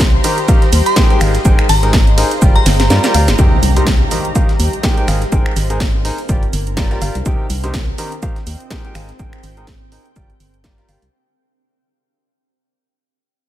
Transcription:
Already playing: C2 G4 C5 D#5 A#5 C6
0.00 kick, snare, closed hi-hat, shaker
0.24 D#3 D#4 G4 A#4 C5 A#5, open hi-hat, ride, shaker
0.38 closed hi-hat
0.48 D#3 D#4 G4 A#4 C5 F5, kick, closed hi-hat, shaker
0.62 snare, closed hi-hat
0.73 D#2, open hi-hat, ride, shaker
0.86 C6, closed hi-hat
0.96 G#3 D#4 G4 A#4 C5 G5, kick, snare, closed hi-hat, shaker
1.10 G#3 D#4 G4 A#4 C5 G5, closed hi-hat
1.21 G#1 G#3 D#4 G#4 A#4 C5 F5, finger snap, snare, open hi-hat, ride, shaker
1.35 snare, closed hi-hat
1.45 G#1 G#3 D#4 G#4 A#4 C5 G5, kick, closed hi-hat, shaker
1.53 C5 G5
1.59 finger snap, closed hi-hat
1.69 G#1 A#5, snare, open hi-hat, ride, shaker
1.76 A#5
1.83 G#3 D#4 G#4 A#4 C5 A#5, closed hi-hat
1.93 kick, snare, closed hi-hat, shaker
2.07 closed hi-hat
2.18 D#4 G#4 A#4 C5 A#5, open hi-hat, ride
2.31 closed hi-hat
2.42 G1 G3 F4 G4 A#4 D5 G5, kick, closed hi-hat, shaker
2.56 A#5, closed hi-hat
2.66 G1, snare, open hi-hat, ride, shaker
2.80 snare, closed hi-hat
2.90 G2 G3 F4 G4 A#4 D5 A#5, snare, closed hi-hat, shaker
3.04 G3 F4 G4 A#4 D5 A#5, snare, closed hi-hat, shaker
3.14 D2 F4 G4 A#4 D5 F5, open hi-hat, ride
3.28 G1, snare, closed hi-hat, shaker
3.39 C2 C3 D#4 G4 A#4 C5 G5, kick, closed hi-hat, impact, shaker
3.63 C2, open hi-hat, shaker
3.72 C5
3.76 C3 D#4 G4 A#4 C5 C6, closed hi-hat
3.87 kick, snare, closed hi-hat, shaker
4.11 D#3 D#4 G4 A#4 C5 A#5, open hi-hat, shaker
4.25 closed hi-hat
4.35 D#3 D#4 G4 A#4 C5 F5, kick, closed hi-hat, shaker
4.49 snare, closed hi-hat
4.60 D#2, open hi-hat, shaker
4.73 closed hi-hat
4.83 G#3 D#4 G4 A#4 C5 G5, kick, snare, closed hi-hat, shaker
4.97 G#3 D#4 G4 A#4 C5 G5, closed hi-hat
5.08 G#1 G#3 C4 D#4 G#4 A#4 C5 F5, finger snap, snare, open hi-hat, shaker
5.16 A#4
5.22 snare, closed hi-hat
5.32 G#1 G#3 D#4 G#4 A#4 C5 G5, kick, closed hi-hat, shaker
5.46 finger snap
5.56 G#1, snare, open hi-hat, shaker
5.70 G#3 D#4 G#4 A#4 C5 A#5, closed hi-hat
5.80 kick, snare, closed hi-hat, shaker
6.05 D#4 G#4 A#4 C5 A#5, open hi-hat
6.18 closed hi-hat
6.29 G1 G3 F4 G4 A#4 D5 G5, kick, closed hi-hat, shaker
6.43 closed hi-hat
6.53 G1, open hi-hat, shaker
6.67 closed hi-hat
6.73 G5, snare
6.77 G3 F4 G4 A#4 D5 A#5, kick, snare, closed hi-hat, shaker
6.91 G3 F4 G4 A#4 D5 A#5, snare, closed hi-hat
7.02 G1 F4 G4 A#4 D5 F5, open hi-hat, shaker
7.15 C2, closed hi-hat
7.26 C2 C3 C4 D#4 G4 A#4 C5 G5, kick, closed hi-hat, shaker
7.50 C2, open hi-hat, shaker
7.59 D#5
7.64 C3 D#4 G4 A#4 C5 C6, closed hi-hat
7.74 kick, snare, closed hi-hat, shaker
7.98 D#3 D#4 G4 A#4 C5 A#5, open hi-hat, shaker
8.12 closed hi-hat
8.20 D#3 D#4 F4 G4 A#4 C5 F5, kick, closed hi-hat, shaker
8.36 snare, closed hi-hat
8.47 D#2, open hi-hat, shaker
8.60 closed hi-hat
8.71 G#3 D#4 G4 A#4 C5 G5, kick, snare, closed hi-hat, shaker
8.85 G#3 D#4 G4 A#4 C5 G5, closed hi-hat
8.95 G#1 G#3 D#4 G#4 A#4 C5 F5, finger snap, snare, open hi-hat, shaker
9.09 snare, closed hi-hat
9.19 G#1 G#3 D#4 G#4 A#4 C5 G5, kick, closed hi-hat, shaker
9.29 A#4, finger snap, closed hi-hat
9.44 G#1, snare, open hi-hat, shaker
9.57 G#3 D#4 G#4 A#4 C5 A#5, closed hi-hat
9.67 kick, snare, closed hi-hat, shaker
9.92 D#4 G#4 A#4 C5 A#5, open hi-hat
10.06 closed hi-hat
10.16 G1 G3 F4 G4 A#4 D5 G5, kick, closed hi-hat, shaker
10.30 closed hi-hat
10.40 G1, open hi-hat, shaker
10.54 closed hi-hat
10.64 G3 F4 G4 A#4 D5 A#5, kick, snare, closed hi-hat, shaker
10.78 G3 F4 G4 A#4 D5 A#5, snare, closed hi-hat
10.89 G1 G3 F4 G4 A#4 D5 F5, open hi-hat, shaker
11.02 C2, closed hi-hat

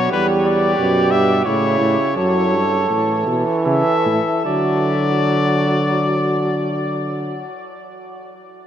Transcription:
Already playing: B2 F#3 F#4 C#5
0.11 E2 G3 G4 B4
0.44 D5
0.78 F#2 B2
1.11 G2 E5
1.45 A2 C#3 E4 C#5
1.81 A2
2.16 F#2 F#3 A4 C#5
2.53 G2
2.89 A2 E3
3.27 B2
3.66 C#3 A4 E5
4.05 A2
4.46 D3 F#3 F#4 D5

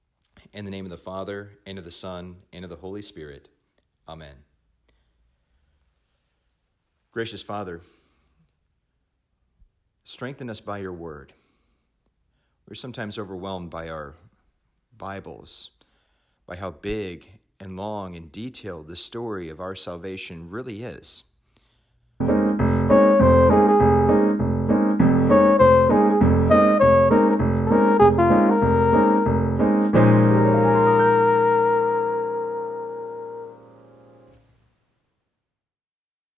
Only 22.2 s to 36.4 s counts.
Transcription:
22.28 G#3 A#3 C4 C#4 D#4
22.59 F1
22.90 G#3 A#3 C4 C#4 D#4 C#5
23.19 F1 F2 C5
23.49 G#3 A#3 C4 C#4 D#4 G#4
23.68 G#4
23.80 F1
24.08 G#3 A#3 C4 C#4 D#4
24.39 F1
24.69 G#3 A#3 C4 C#4 D#4
24.99 F1 F2
25.29 G#3 A#3 C4 C#4 D#4 C#5
25.59 F1 C5
25.89 G#3 A#3 C4 C#4 D#4 G#4
26.10 G#4
26.21 F1 F2
26.50 G#3 A#3 C4 C#4 D#4 D#5
26.80 F1 C#5
27.10 G#3 A#3 C4 C#4 D#4 A#4
27.30 A#4
27.39 F1
27.66 A4
27.70 G#3 A#3 C4 C#4 D#4 A#4
27.99 F1 G#4
28.19 F4
28.30 G#3 A#3 C4 C#4 D#4
28.50 A#4
28.62 F1
28.92 G#3 A#3 C4 C#4 D#4
29.26 F1
29.59 G#3 A#3 C4 C#4 D#4
29.93 A#2 F3 G#3 C#4 D#4 A#4 C5
30.29 G4
30.37 A#4
30.45 C#5
30.54 F5
30.64 G#5
30.75 C6
30.86 D#6
30.99 G6

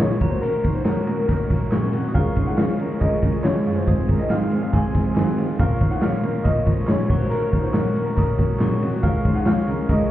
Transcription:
Already playing: F3 A#3 F4 A#4 C#5 C6
0.00 A#2 C#4 G#4 C#5
0.10 A#2 F3 A#3 C#4 F4
0.20 A#2 F#3 A#3 C#4 F#4 A#4 C#5 A#5, kick, open hi-hat, ride
0.30 C5
0.41 C#4 A#4, hi-hat pedal, ride
0.64 A#2 D#4 C5, kick, ride
0.75 A#2 F#3 A#3 C#4 F#4 C5
0.85 A#2 F#4 A#4 C#5, snare, clap, ride
0.97 A#2 F#3 A#3 C#4 F#4
1.07 A#3 C#4 A#4, ride
1.17 A#4
1.27 A#2 F#3 A#3 C#4 A#4, kick, clap, ride
1.31 C#4 F#4
1.50 A#2 F#3 A#3 C#4 F#4, kick, snare, ride
1.72 A#2 C#4 G#4 C#6, snare, clap, ride
1.83 A#2 F#3 A#3 C#4 F#4
1.93 C3 A#3 F#4, open hi-hat, ride
2.08 D#6
2.14 C#3 F3 G#3 C#4 F4 G#4 A#4 C#5 F5 C#6, kick, hi-hat pedal, ride
2.36 C#3 D#4 C5, kick, ride
2.47 C#3 F3 G#3 C#4 F4 F#5
2.57 C#3 F4 C#5 F5, snare, clap, ride
2.69 C#3 F3 G#3 C#4 F4
2.79 C#4 A#4, ride
3.00 C#3 F3 G#3 C#4 F4 A#4 D#5, kick, clap, ride
3.23 C#3 F3 G#3 C#4 F4, kick, ride
3.43 C#3 C#4 G#4 C#5, snare, clap, ride
3.54 C#3 F3 G#3 C#4 F4
3.66 F#2 G#3 F4, open hi-hat, ride
3.76 C5
3.86 G#2 F3 G#3 C4 F4 G#4 C5 D#6, kick, hi-hat pedal, ride
4.09 G#2 C#4 A#4, kick, ride
4.19 G#2 D#3 F3 G#3 C4 F4 D#5
4.30 G#2 D#4 C5 F5, snare, clap, ride
4.40 G#2 D#3 F3 G#3 C4 F4
4.51 G#3 C4 G#4, ride
4.62 F5
4.72 G#2 F3 G#3 C4 F4 G#4 G#5 C6, kick, clap, ride
4.94 G#2 D#3 F3 G#3 C4 F4, kick, snare, ride
5.16 G#2 C4 F#4, snare, clap, ride
5.27 G#2 D#3 F3 G#3 C4 F4
5.38 G#2 G#3 F4, open hi-hat, ride
5.58 A#2 F3 A#3 C#4 F4 A#4 C#5 F5 C#6, kick, hi-hat pedal, ride
5.81 A#2 D#4 C5, kick, ride
5.91 A#2 F3 A#3 C#4 F4 F#5
6.02 A#2 F4 C#5 F5, snare, clap, ride
6.12 A#2 F3 A#3 C#4 F4
6.23 A#3 C#4 A#4, ride
6.44 A#2 F3 A#3 C#4 F4 A#4 D#5, kick, clap, ride
6.67 A#2 F3 A#3 C#4 F4, kick, ride
6.87 A#2 C#4 G#4 C#5, snare, clap, ride
6.99 A#2 F3 A#3 C#4 F4
7.08 A#2 F#3 A#3 C#4 F#4 A#4 C#5 C#6, kick, crash
7.19 C5
7.30 C#4 A#4, hi-hat pedal, ride
7.53 A#2 D#4 C5, kick, ride
7.61 F#3 A#3 C#4 F#4 C5
7.65 A#2
7.73 A#2 F#4 A#4 C#5, snare, clap, ride
7.85 A#2 F#3 A#3 C#4 F#4
7.96 A#3 C#4 A#4, ride
8.05 A#4
8.16 A#2 F#3 A#3 C#4 F#4 A#4 D#6, kick, clap, ride
8.38 A#2 F#3 A#3 C#4 F#4, kick, ride
8.59 A#2 C#4 G#4 C#6, snare, clap, ride
8.70 A#2 F#3 A#3 C#4 F#4
8.82 C3 A#3 F#4, open hi-hat, ride
9.02 C#2 F3 G#3 C#4 F4 G#4 A#4 C#5 F5 C#6, kick, hi-hat pedal, ride
9.25 C#2 D#4 C5, kick, ride
9.35 C#3 F3 G#3 C#4 F4 F#5
9.46 C#2 F4 C#5 F5, snare, clap, ride
9.56 C#3 F3 G#3 C#4 F4
9.67 C#3 C#4 A#4, ride
9.88 C#2 F3 G#3 C#4 F4 A#4 D#5, kick, clap, ride

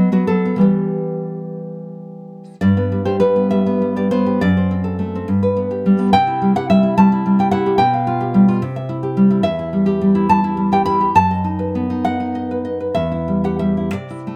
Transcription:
Already playing: F#3 B3 D#5
0.12 F#3 B3 F#4
0.27 F#3 B3 A4
0.45 B3
0.56 E3 G3 B3
0.61 G4
2.61 G2 D5
2.77 B3
2.92 G3
3.05 G4 C5
3.20 G3 B4
3.36 B3
3.51 G3 E5
3.66 B3
3.82 G3
3.96 G4 D5
4.11 B3 C5
4.26 G4
4.41 F#2 D5
4.57 C5
4.71 C4
4.84 A4
4.99 A3
5.15 C4
5.28 G2
5.43 B4
5.57 B3
5.71 G4
5.86 G3
5.99 B3
6.13 C3 G5
6.27 E4
6.42 G3
6.56 G4 F#5
6.70 G3 E5
6.83 E4
6.97 G3 A5
7.12 E4
7.26 G3
7.39 G4 G5
7.51 E4 F#5
7.66 G4
7.78 B2 G5
7.94 F5
8.07 F4
8.21 G4
8.34 G3
8.48 F4
8.62 C3
8.76 E5
8.89 E4
9.03 G4
9.17 G3
9.30 E4
9.43 E2 E5
9.59 E4
9.73 G3
9.86 G4
10.01 G3
10.15 E4
10.29 G3 A5
10.44 E4
10.57 G3
10.72 G4 G5
10.86 E4 B5
11.01 G4
11.15 F#2 A5
11.31 D#5
11.44 D#4
11.59 B4
11.75 B3
11.90 D#4
12.05 D#5 F#5
12.20 D#4
12.35 D#5
12.51 B4
12.65 D#5
12.80 B4
12.95 E2 E5
13.12 E4
13.28 G3
13.44 G4 F#5
13.59 G3 E5
13.77 E4
13.93 C3 D5
14.10 E4
14.27 A3

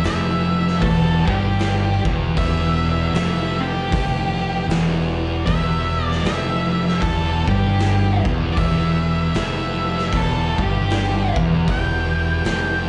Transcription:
Already playing: E3 B3 G4
0.04 F1 F2 E5, snare, open hi-hat
0.68 snare
0.81 E1 E2 A4, kick, open hi-hat
1.25 G1 G2 G4, kick
1.59 snare, open hi-hat
2.05 E1 E2, kick
2.36 E1 E2 E5, kick, open hi-hat
3.14 F1 F2 E5, snare, open hi-hat
3.60 G4
3.92 F1 F2, kick, open hi-hat
4.68 E1 E2, snare, open hi-hat
5.46 E1 E2 E5, kick, open hi-hat
6.05 D5
6.11 snare
6.24 F1 F2 E5, snare, open hi-hat
6.88 snare
7.01 E1 E2 A4, kick, open hi-hat
7.48 G1 G2 G4, kick
7.79 snare, open hi-hat
8.25 E1 E2, kick
8.52 D5
8.57 E1 E2 E5, kick, open hi-hat
9.34 F1 F2 E5, snare, open hi-hat
9.98 snare
10.12 E1 E2 A4, kick, open hi-hat
10.58 G1 G2, kick
10.63 G4
10.90 snare, open hi-hat
11.36 E1 E2, kick
11.68 E1 E2 G5, kick, open hi-hat
12.45 F1 F2 G5, snare, open hi-hat

